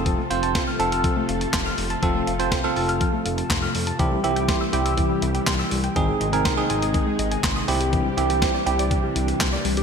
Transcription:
Already playing: analog synth bass F1, string machine C3 F3 A3 F4 A4, tine electric piano C4 F4 A4
0.06 synth pluck F3, kick, closed hi-hat
0.18 synth pluck A3
0.30 analog synth bass F1, tine electric piano C4 F4 C5, synth pluck F5, closed hi-hat
0.43 synth pluck A5, closed hi-hat
0.55 synth pluck C6, kick, snare, closed hi-hat
0.67 synth pluck F6
0.80 analog synth bass F1, tine electric piano C4 F4 A4, synth pluck A5, closed hi-hat
0.92 synth pluck F6, closed hi-hat
1.04 synth pluck F3, kick, closed hi-hat
1.17 synth pluck A3
1.29 analog synth bass F1, synth pluck F5, closed hi-hat
1.41 synth pluck A5, closed hi-hat
1.53 analog synth bass F1, synth pluck C6, kick, snare, clap, closed hi-hat
1.66 synth pluck F6
1.78 analog synth bass F1, synth pluck A3, open hi-hat
1.90 synth pluck A5, closed hi-hat
2.03 analog synth bass F1, synth pluck F3, tine electric piano C4 F4 A4, kick, closed hi-hat
2.15 synth pluck A3
2.27 analog synth bass F1, synth pluck F5, closed hi-hat
2.39 tine electric piano C4 F4 C5, synth pluck A5, closed hi-hat
2.52 synth pluck C6, kick, snare, closed hi-hat
2.64 tine electric piano C4 F4 A4, synth pluck F6
2.76 analog synth bass F1, synth pluck A5, open hi-hat
2.89 synth pluck F6, closed hi-hat
3.01 synth pluck F3, kick, closed hi-hat
3.13 synth pluck A3
3.26 analog synth bass F1, synth pluck F5, closed hi-hat
3.38 synth pluck A5, closed hi-hat
3.50 analog synth bass F1, synth pluck C6, kick, snare, clap, closed hi-hat
3.62 synth pluck F6
3.75 analog synth bass F1, synth pluck A3, open hi-hat
3.87 synth pluck A5, closed hi-hat
3.99 analog synth bass C2, synth pluck E3, string machine E3 G3 E4 G4, tine electric piano C4 E4 G4, kick, closed hi-hat
4.12 synth pluck G3
4.24 analog synth bass C2, tine electric piano C4 E4 G4, synth pluck E5, closed hi-hat
4.36 synth pluck G5, closed hi-hat
4.48 synth pluck C6, kick, snare, closed hi-hat
4.61 synth pluck E6
4.73 analog synth bass C2, tine electric piano C4 E4 G4, synth pluck G5, closed hi-hat
4.85 synth pluck E6, closed hi-hat
4.97 synth pluck E3, kick, closed hi-hat
5.10 synth pluck G3
5.22 analog synth bass C2, synth pluck E5, closed hi-hat
5.35 synth pluck G5, closed hi-hat
5.47 analog synth bass C2, synth pluck C6, kick, snare, clap, closed hi-hat
5.59 synth pluck E6
5.71 analog synth bass C2, synth pluck G3, open hi-hat
5.84 synth pluck G5, closed hi-hat
5.96 analog synth bass G#1, string machine C3 D#3 G#3 D#4 G#4, synth pluck D#3, tine electric piano C4 D#4 G#4, kick, closed hi-hat
6.08 synth pluck G#3
6.21 analog synth bass G#1, synth pluck D#5, closed hi-hat
6.33 tine electric piano C4 D#4 A#4, synth pluck G#5, closed hi-hat
6.45 synth pluck C6, kick, snare, closed hi-hat
6.58 tine electric piano C4 D#4 G#4, synth pluck D#6
6.70 analog synth bass G#1, synth pluck G#5, closed hi-hat
6.82 synth pluck D#6, closed hi-hat
6.94 synth pluck D#3, kick, closed hi-hat
7.07 synth pluck G#3
7.19 analog synth bass G#1, synth pluck D#5, closed hi-hat
7.31 synth pluck G#5, closed hi-hat
7.43 analog synth bass G#1, synth pluck C6, kick, snare, clap, closed hi-hat
7.56 synth pluck D#6
7.68 analog synth bass C2, string machine E3 G3 D4 G4, synth pluck G3, tine electric piano C4 E4 G4, open hi-hat
7.80 synth pluck G4, closed hi-hat
7.93 synth pluck E3, kick, closed hi-hat
8.05 synth pluck G3
8.17 analog synth bass C2, tine electric piano C4 E4 G4, synth pluck E4, closed hi-hat
8.30 synth pluck G4, closed hi-hat
8.42 synth pluck C5, kick, snare, closed hi-hat
8.54 synth pluck D5
8.67 analog synth bass C2, tine electric piano C4 E4 G4, synth pluck G4, closed hi-hat
8.79 synth pluck D5, closed hi-hat
8.91 synth pluck E3, kick, closed hi-hat
9.04 synth pluck G3
9.16 analog synth bass C2, synth pluck E4, closed hi-hat
9.28 synth pluck G4, closed hi-hat
9.40 analog synth bass C2, synth pluck C5, kick, snare, clap, closed hi-hat
9.53 synth pluck D5
9.65 analog synth bass C2, synth pluck G3, string machine A5, open hi-hat
9.77 synth pluck G4, closed hi-hat

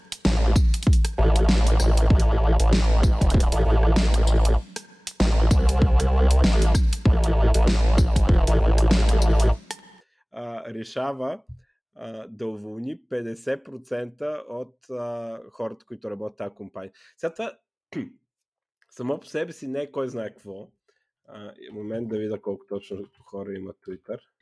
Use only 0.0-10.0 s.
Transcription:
0.12 closed hi-hat
0.25 wobble bass A1, snare
0.56 kick, tambourine
0.74 closed hi-hat
0.83 closed hi-hat
0.87 kick
0.93 closed hi-hat
1.05 cross-stick, closed hi-hat
1.18 wobble bass A1
1.36 closed hi-hat
1.49 snare
1.67 closed hi-hat
1.80 wobble bass A1, cross-stick, tambourine
1.97 closed hi-hat
2.10 wobble bass A1, kick
2.20 closed hi-hat
2.59 wobble bass A1, closed hi-hat
2.73 snare
3.03 kick, tambourine
3.21 kick, closed hi-hat
3.30 closed hi-hat
3.34 kick
3.40 closed hi-hat
3.52 wobble bass A1, closed hi-hat
3.65 wobble bass A1
3.83 cross-stick
3.96 snare
4.14 cross-stick, closed hi-hat
4.27 tambourine
4.45 closed hi-hat
4.76 cross-stick, closed hi-hat
5.07 closed hi-hat
5.20 wobble bass A1, snare
5.51 wobble bass C2, kick, tambourine
5.69 closed hi-hat
5.82 kick
6.00 cross-stick, closed hi-hat
6.31 closed hi-hat
6.44 wobble bass A1, snare
6.62 closed hi-hat
6.75 kick, cross-stick, tambourine
6.93 closed hi-hat
7.05 wobble bass A1, kick
7.24 closed hi-hat
7.54 wobble bass A1, closed hi-hat
7.68 snare
7.98 kick, tambourine
8.16 kick, closed hi-hat
8.29 kick
8.47 wobble bass A1, closed hi-hat
8.60 wobble bass A1
8.78 cross-stick, closed hi-hat
8.91 snare
9.09 cross-stick, closed hi-hat
9.22 tambourine
9.40 closed hi-hat
9.71 cross-stick, closed hi-hat

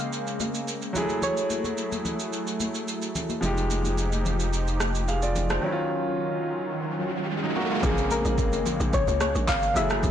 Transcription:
Already playing: grand piano C#3 A#3 C4 G#4, analog synth pad C#3 G#3 A#3, synth pluck F5
0.13 shaker
0.27 shaker
0.40 high conga, shaker
0.55 shaker
0.68 shaker
0.82 shaker
0.93 grand piano F#3 G#3 E4, analog synth pad F#3 A3 E4, low conga, shaker
0.98 grand piano A3 G#4
1.09 high conga, shaker
1.22 synth pluck C#5, low conga, shaker
1.37 shaker
1.50 high conga, shaker
1.64 high conga, shaker
1.78 shaker
1.92 high conga, shaker
2.05 low conga, shaker
2.20 shaker
2.33 shaker
2.47 shaker
2.60 high conga, shaker
2.75 shaker
2.88 shaker
3.02 shaker
3.15 low conga, shaker
3.29 high conga, shaker
3.41 analog synth bass F1, grand piano F3 G#3 D#4, analog synth pad F3 D#4 G4, low conga, shaker
3.46 grand piano G4
3.57 shaker
3.70 high conga, shaker
3.84 high conga, shaker
3.98 shaker
4.12 high conga, shaker
4.25 low conga, shaker
4.40 shaker
4.53 shaker
4.67 shaker
4.80 cross-stick, high conga, shaker
4.95 shaker
5.08 grand piano G#4 F5, shaker
5.22 grand piano F4 D5, shaker
5.36 low conga, shaker
5.50 grand piano D#4 C5, cross-stick, high conga, shaker
5.61 grand piano D#3 F#3 C#4, analog synth pad D#3 F#3 C#4 F4, riser
5.66 grand piano E4
5.72 grand piano F4
7.43 grand piano F#3 D#4
7.56 grand piano A#3 F#4
7.70 grand piano G#3 F4
7.81 log drum bass A#1, grand piano C#3 A#3 C4, analog synth pad C#3 G#3 A#3, kick, low conga, shaker
7.86 grand piano G#4
7.98 shaker
8.11 synth pluck A#4, high conga, shaker
8.25 log drum bass A#1, high conga, shaker
8.38 kick, shaker
8.53 log drum bass G#1, high conga, shaker
8.66 low conga, shaker
8.80 log drum bass A#1, shaker
8.93 log drum bass A#1, synth pluck C#5, kick, shaker
9.08 log drum bass C#2, shaker
9.21 synth pluck C#5, cross-stick, high conga, shaker
9.35 log drum bass A#1, shaker
9.48 log drum bass G#1, synth pluck F5, kick, clap, shaker
9.62 shaker
9.74 log drum bass F#1, grand piano F#3 G#3 E4, analog synth pad F#3 A3 E4 G#4, synth pluck E5, low conga, shaker
9.79 grand piano A3 G#4
9.90 cross-stick, high conga, shaker
10.03 log drum bass F#1, kick, low conga, shaker

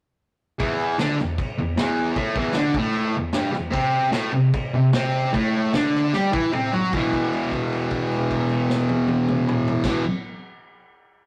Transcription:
0.59 distorted electric guitar E2 E3, kick, crash
0.98 distorted electric guitar D3 D4, snare, crash
1.19 distorted electric guitar E2, snare
1.38 kick, crash
1.58 distorted electric guitar E2
1.77 distorted electric guitar E2 E3, snare, crash
2.16 distorted electric guitar A2 A3, kick, crash
2.36 distorted electric guitar E2 E3, kick
2.53 distorted electric guitar D3 D4, snare, crash
2.74 distorted electric guitar A2 A3, kick
2.93 crash
3.16 distorted electric guitar E2
3.33 distorted electric guitar G2 G3, snare, crash
3.52 distorted electric guitar E2, snare
3.70 distorted electric guitar C3 C4, kick, crash
4.12 distorted electric guitar A2 A3, snare, crash
4.32 distorted electric guitar C3
4.53 kick, crash
4.74 distorted electric guitar C3
4.93 distorted electric guitar C3 C4, snare, crash
5.33 distorted electric guitar A2 A3, kick, crash
5.74 distorted electric guitar D3 D4, snare, crash
5.95 snare
6.13 distorted electric guitar G3 G4, snare
6.32 distorted electric guitar E3 E4, kick
6.53 distorted electric guitar C3 C4, mid tom
6.73 distorted electric guitar F#3 F#4, floor tom
6.93 distorted electric guitar E2 B2, kick, crash
6.98 distorted electric guitar E3
7.13 kick, crash
7.33 crash
7.52 kick, crash
7.72 crash
7.91 kick, crash
8.12 crash
8.31 kick, crash
8.49 crash
8.70 snare
8.89 high tom
9.08 high tom
9.28 mid tom
9.49 mid tom
9.68 floor tom
9.83 distorted electric guitar E2 B2, kick, snare, crash
9.89 distorted electric guitar E3

